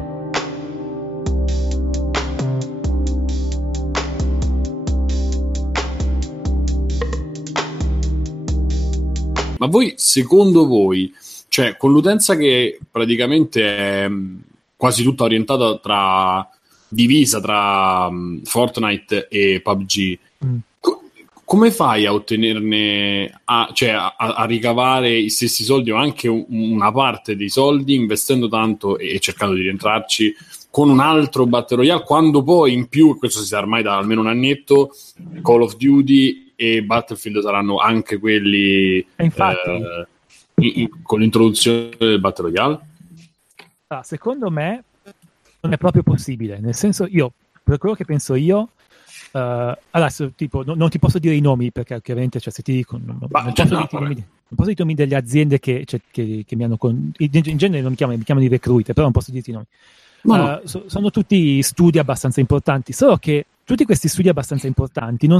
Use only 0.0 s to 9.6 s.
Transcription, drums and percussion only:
0, 0, Header, 1, 2, 480
1, 0, Start_track
1, 0, Key_signature, -3, "minor"
1, 0, Tempo, 451128
1, 1344, Time_signature, 4, 2, 24, 8
1, 10179, End_track
2, 0, Start_track
2, 0, Title_t, "Drums"
2, 376, Note_on_c, 9, 39, 91
2, 383, Note_on_c, 9, 38, 115
2, 483, Note_off_c, 9, 39, 0
2, 490, Note_off_c, 9, 38, 0
2, 1345, Note_on_c, 9, 42, 88
2, 1451, Note_off_c, 9, 42, 0
2, 1579, Note_on_c, 9, 46, 70
2, 1686, Note_off_c, 9, 46, 0
2, 1824, Note_on_c, 9, 42, 76
2, 1930, Note_off_c, 9, 42, 0
2, 2066, Note_on_c, 9, 42, 92
2, 2173, Note_off_c, 9, 42, 0
2, 2296, Note_on_c, 9, 39, 96
2, 2300, Note_on_c, 9, 42, 85
2, 2303, Note_on_c, 9, 38, 119
2, 2403, Note_off_c, 9, 39, 0
2, 2406, Note_off_c, 9, 42, 0
2, 2410, Note_off_c, 9, 38, 0
2, 2545, Note_on_c, 9, 42, 85
2, 2651, Note_off_c, 9, 42, 0
2, 2782, Note_on_c, 9, 42, 87
2, 2889, Note_off_c, 9, 42, 0
2, 3025, Note_on_c, 9, 42, 56
2, 3132, Note_off_c, 9, 42, 0
2, 3264, Note_on_c, 9, 42, 90
2, 3371, Note_off_c, 9, 42, 0
2, 3499, Note_on_c, 9, 46, 71
2, 3606, Note_off_c, 9, 46, 0
2, 3744, Note_on_c, 9, 42, 73
2, 3850, Note_off_c, 9, 42, 0
2, 3986, Note_on_c, 9, 42, 84
2, 4093, Note_off_c, 9, 42, 0
2, 4216, Note_on_c, 9, 39, 97
2, 4220, Note_on_c, 9, 42, 85
2, 4224, Note_on_c, 9, 38, 118
2, 4323, Note_off_c, 9, 39, 0
2, 4327, Note_off_c, 9, 42, 0
2, 4330, Note_off_c, 9, 38, 0
2, 4465, Note_on_c, 9, 42, 78
2, 4571, Note_off_c, 9, 42, 0
2, 4703, Note_on_c, 9, 42, 84
2, 4809, Note_off_c, 9, 42, 0
2, 4946, Note_on_c, 9, 42, 59
2, 5053, Note_off_c, 9, 42, 0
2, 5185, Note_on_c, 9, 42, 86
2, 5291, Note_off_c, 9, 42, 0
2, 5419, Note_on_c, 9, 46, 70
2, 5526, Note_off_c, 9, 46, 0
2, 5664, Note_on_c, 9, 42, 76
2, 5770, Note_off_c, 9, 42, 0
2, 5906, Note_on_c, 9, 42, 88
2, 6012, Note_off_c, 9, 42, 0
2, 6137, Note_on_c, 9, 39, 93
2, 6140, Note_on_c, 9, 42, 86
2, 6144, Note_on_c, 9, 38, 115
2, 6243, Note_off_c, 9, 39, 0
2, 6247, Note_off_c, 9, 42, 0
2, 6250, Note_off_c, 9, 38, 0
2, 6385, Note_on_c, 9, 42, 84
2, 6492, Note_off_c, 9, 42, 0
2, 6623, Note_on_c, 9, 42, 87
2, 6729, Note_off_c, 9, 42, 0
2, 6866, Note_on_c, 9, 42, 56
2, 6973, Note_off_c, 9, 42, 0
2, 7105, Note_on_c, 9, 42, 87
2, 7211, Note_off_c, 9, 42, 0
2, 7339, Note_on_c, 9, 46, 69
2, 7446, Note_off_c, 9, 46, 0
2, 7464, Note_on_c, 9, 37, 105
2, 7571, Note_off_c, 9, 37, 0
2, 7584, Note_on_c, 9, 42, 76
2, 7585, Note_on_c, 9, 37, 64
2, 7690, Note_off_c, 9, 42, 0
2, 7691, Note_off_c, 9, 37, 0
2, 7824, Note_on_c, 9, 42, 50
2, 7930, Note_off_c, 9, 42, 0
2, 7944, Note_on_c, 9, 42, 87
2, 8050, Note_off_c, 9, 42, 0
2, 8056, Note_on_c, 9, 39, 95
2, 8060, Note_on_c, 9, 42, 82
2, 8063, Note_on_c, 9, 38, 120
2, 8162, Note_off_c, 9, 39, 0
2, 8166, Note_off_c, 9, 42, 0
2, 8169, Note_off_c, 9, 38, 0
2, 8305, Note_on_c, 9, 42, 77
2, 8411, Note_off_c, 9, 42, 0
2, 8542, Note_on_c, 9, 42, 87
2, 8649, Note_off_c, 9, 42, 0
2, 8786, Note_on_c, 9, 42, 60
2, 8892, Note_off_c, 9, 42, 0
2, 9025, Note_on_c, 9, 42, 87
2, 9131, Note_off_c, 9, 42, 0
2, 9259, Note_on_c, 9, 46, 70
2, 9366, Note_off_c, 9, 46, 0
2, 9504, Note_on_c, 9, 42, 75
2, 9610, Note_off_c, 9, 42, 0
2, 9746, Note_on_c, 9, 42, 87
2, 9852, Note_off_c, 9, 42, 0
2, 9976, Note_on_c, 9, 39, 95
2, 9980, Note_on_c, 9, 42, 84
2, 9983, Note_on_c, 9, 38, 116
2, 10082, Note_off_c, 9, 39, 0
2, 10086, Note_off_c, 9, 42, 0
2, 10089, Note_off_c, 9, 38, 0
2, 10179, End_track
0, 0, End_of_file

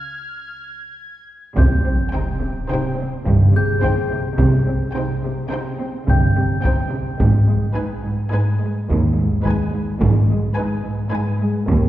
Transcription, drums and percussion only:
0, 0, Header, 1, 2, 480
1, 0, Start_track
1, 0, Key_signature, -3, "minor"
1, 0, Tempo, 575264
1, 1314, Time_signature, 5, 2, 24, 8
1, 2260, Tempo, 560224
1, 10125, End_track
2, 0, Start_track
2, 0, Title_t, "Taiko and cinematic ensemble drums"
2, 1311, Note_on_c, 9, 41, 71
2, 1395, Note_off_c, 9, 41, 0
2, 2737, Note_on_c, 9, 41, 66
2, 2823, Note_off_c, 9, 41, 0
2, 3218, Note_on_c, 9, 41, 60
2, 3304, Note_off_c, 9, 41, 0
2, 3697, Note_on_c, 9, 41, 75
2, 3783, Note_off_c, 9, 41, 0
2, 5149, Note_on_c, 9, 41, 62
2, 5235, Note_off_c, 9, 41, 0
2, 5635, Note_on_c, 9, 41, 60
2, 5720, Note_off_c, 9, 41, 0
2, 6111, Note_on_c, 9, 41, 69
2, 6197, Note_off_c, 9, 41, 0
2, 7560, Note_on_c, 9, 41, 65
2, 7646, Note_off_c, 9, 41, 0
2, 8040, Note_on_c, 9, 41, 61
2, 8126, Note_off_c, 9, 41, 0
2, 8515, Note_on_c, 9, 41, 77
2, 8600, Note_off_c, 9, 41, 0
2, 9942, Note_on_c, 9, 41, 64
2, 10028, Note_off_c, 9, 41, 0
2, 10125, End_track
0, 0, End_of_file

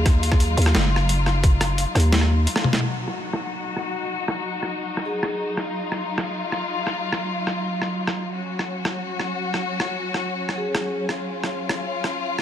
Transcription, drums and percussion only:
0, 0, Header, 1, 2, 480
1, 0, Start_track
1, 0, Key_signature, -6, "minor"
1, 0, Tempo, 344828
1, 78, Time_signature, 4, 2, 24, 8
1, 17287, End_track
2, 0, Start_track
2, 0, Title_t, "Drums"
2, 78, Note_on_c, 9, 36, 119
2, 81, Note_on_c, 9, 37, 58
2, 81, Note_on_c, 9, 42, 83
2, 218, Note_off_c, 9, 36, 0
2, 220, Note_off_c, 9, 37, 0
2, 220, Note_off_c, 9, 42, 0
2, 321, Note_on_c, 9, 42, 66
2, 439, Note_on_c, 9, 36, 108
2, 442, Note_on_c, 9, 37, 57
2, 460, Note_off_c, 9, 42, 0
2, 559, Note_on_c, 9, 42, 79
2, 578, Note_off_c, 9, 36, 0
2, 581, Note_off_c, 9, 37, 0
2, 698, Note_off_c, 9, 42, 0
2, 800, Note_on_c, 9, 42, 52
2, 859, Note_off_c, 9, 42, 0
2, 859, Note_on_c, 9, 42, 64
2, 921, Note_on_c, 9, 37, 82
2, 998, Note_off_c, 9, 42, 0
2, 1039, Note_on_c, 9, 38, 117
2, 1039, Note_on_c, 9, 42, 80
2, 1060, Note_off_c, 9, 37, 0
2, 1178, Note_off_c, 9, 38, 0
2, 1178, Note_off_c, 9, 42, 0
2, 1340, Note_on_c, 9, 37, 55
2, 1479, Note_off_c, 9, 37, 0
2, 1520, Note_on_c, 9, 42, 82
2, 1659, Note_off_c, 9, 42, 0
2, 1759, Note_on_c, 9, 37, 58
2, 1898, Note_off_c, 9, 37, 0
2, 1998, Note_on_c, 9, 36, 120
2, 1998, Note_on_c, 9, 42, 84
2, 2137, Note_off_c, 9, 36, 0
2, 2137, Note_off_c, 9, 42, 0
2, 2239, Note_on_c, 9, 37, 86
2, 2239, Note_on_c, 9, 42, 71
2, 2378, Note_off_c, 9, 37, 0
2, 2378, Note_off_c, 9, 42, 0
2, 2479, Note_on_c, 9, 42, 81
2, 2618, Note_off_c, 9, 42, 0
2, 2721, Note_on_c, 9, 37, 58
2, 2721, Note_on_c, 9, 42, 53
2, 2780, Note_off_c, 9, 42, 0
2, 2780, Note_on_c, 9, 42, 67
2, 2860, Note_off_c, 9, 37, 0
2, 2919, Note_off_c, 9, 42, 0
2, 2958, Note_on_c, 9, 38, 113
2, 2958, Note_on_c, 9, 42, 79
2, 3080, Note_on_c, 9, 37, 56
2, 3097, Note_off_c, 9, 38, 0
2, 3097, Note_off_c, 9, 42, 0
2, 3220, Note_off_c, 9, 37, 0
2, 3439, Note_on_c, 9, 42, 84
2, 3560, Note_on_c, 9, 37, 85
2, 3560, Note_on_c, 9, 38, 37
2, 3578, Note_off_c, 9, 42, 0
2, 3680, Note_on_c, 9, 48, 65
2, 3699, Note_off_c, 9, 37, 0
2, 3699, Note_off_c, 9, 38, 0
2, 3801, Note_on_c, 9, 38, 73
2, 3819, Note_off_c, 9, 48, 0
2, 3940, Note_off_c, 9, 38, 0
2, 4281, Note_on_c, 9, 37, 50
2, 4420, Note_off_c, 9, 37, 0
2, 4640, Note_on_c, 9, 37, 78
2, 4779, Note_off_c, 9, 37, 0
2, 5241, Note_on_c, 9, 37, 49
2, 5380, Note_off_c, 9, 37, 0
2, 5960, Note_on_c, 9, 37, 74
2, 6099, Note_off_c, 9, 37, 0
2, 6439, Note_on_c, 9, 37, 46
2, 6579, Note_off_c, 9, 37, 0
2, 6920, Note_on_c, 9, 37, 48
2, 7059, Note_off_c, 9, 37, 0
2, 7279, Note_on_c, 9, 37, 75
2, 7418, Note_off_c, 9, 37, 0
2, 7759, Note_on_c, 9, 37, 50
2, 7898, Note_off_c, 9, 37, 0
2, 8238, Note_on_c, 9, 37, 46
2, 8377, Note_off_c, 9, 37, 0
2, 8600, Note_on_c, 9, 37, 72
2, 8739, Note_off_c, 9, 37, 0
2, 9080, Note_on_c, 9, 37, 47
2, 9219, Note_off_c, 9, 37, 0
2, 9559, Note_on_c, 9, 37, 48
2, 9698, Note_off_c, 9, 37, 0
2, 9918, Note_on_c, 9, 37, 72
2, 10057, Note_off_c, 9, 37, 0
2, 10398, Note_on_c, 9, 37, 47
2, 10537, Note_off_c, 9, 37, 0
2, 10880, Note_on_c, 9, 37, 47
2, 11019, Note_off_c, 9, 37, 0
2, 11239, Note_on_c, 9, 37, 69
2, 11378, Note_off_c, 9, 37, 0
2, 11960, Note_on_c, 9, 37, 49
2, 12100, Note_off_c, 9, 37, 0
2, 12320, Note_on_c, 9, 37, 72
2, 12459, Note_off_c, 9, 37, 0
2, 12799, Note_on_c, 9, 37, 46
2, 12939, Note_off_c, 9, 37, 0
2, 13279, Note_on_c, 9, 37, 50
2, 13418, Note_off_c, 9, 37, 0
2, 13640, Note_on_c, 9, 37, 74
2, 13779, Note_off_c, 9, 37, 0
2, 14120, Note_on_c, 9, 37, 48
2, 14259, Note_off_c, 9, 37, 0
2, 14599, Note_on_c, 9, 37, 48
2, 14738, Note_off_c, 9, 37, 0
2, 14958, Note_on_c, 9, 37, 79
2, 15097, Note_off_c, 9, 37, 0
2, 15437, Note_on_c, 9, 37, 53
2, 15576, Note_off_c, 9, 37, 0
2, 15918, Note_on_c, 9, 37, 50
2, 16057, Note_off_c, 9, 37, 0
2, 16278, Note_on_c, 9, 37, 78
2, 16417, Note_off_c, 9, 37, 0
2, 16761, Note_on_c, 9, 37, 50
2, 16900, Note_off_c, 9, 37, 0
2, 17241, Note_on_c, 9, 37, 51
2, 17287, Note_off_c, 9, 37, 0
2, 17287, End_track
0, 0, End_of_file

